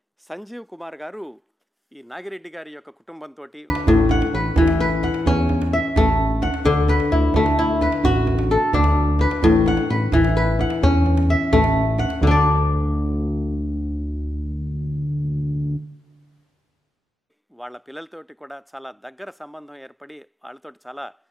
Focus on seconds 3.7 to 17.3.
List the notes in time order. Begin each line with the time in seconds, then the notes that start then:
Already playing: D4 F#4 A4 B4
3.75 djembe slap
3.87 A1 A2, djembe bass
3.98 djembe slap
4.09 F#5, djembe tone
4.22 djembe slap
4.34 A1 B4
4.46 djembe slap
4.56 A1 E3, djembe slap, djembe tone, djembe bass
4.67 djembe slap
4.80 B4
4.92 djembe slap
5.03 F#5, djembe tone
5.14 djembe slap
5.26 E2 C#4, djembe bass
5.38 djembe slap
5.49 djembe tone
5.62 djembe slap
5.73 E5
5.96 A1 A3, djembe tone, djembe bass
6.30 djembe slap
6.42 F#5, djembe tone
6.54 djembe slap
6.65 D2 D3, djembe bass
6.77 djembe slap
6.88 B4, djembe tone
7.00 djembe slap
7.12 D2 E4
7.23 djembe slap
7.34 D2 A3, djembe slap, djembe tone, djembe bass
7.46 djembe slap
7.59 E4
7.69 djembe slap
7.81 B4, djembe tone
7.92 djembe slap
8.04 A1 F#4, djembe bass
8.17 djembe slap
8.27 djembe tone
8.39 djembe slap
8.51 A4
8.73 D2 D4, djembe tone, djembe bass
8.84 djembe slap
9.08 djembe slap
9.19 B4, djembe tone
9.31 djembe slap
9.43 A1 A2, djembe bass
9.66 F#5, djembe tone
9.77 djembe slap
9.89 A1 B4, djembe slap
10.12 A1 E3, djembe tone, djembe bass
10.24 djembe slap
10.37 B4
10.59 F#5, djembe tone
10.70 djembe slap
10.83 E2 C#4, djembe bass
11.06 djembe tone
11.17 djembe slap
11.30 E5
11.53 A1 A3, djembe slap, djembe tone, djembe bass
11.64 djembe slap
11.98 F#5, djembe tone
12.10 djembe slap
12.22 D2 D3, djembe bass
12.27 D4 D5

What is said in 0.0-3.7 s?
సంజీవ్ కుమార్ గారు ఈ నాగిరెడ్డి గారి యొక్క కుటుంబంతో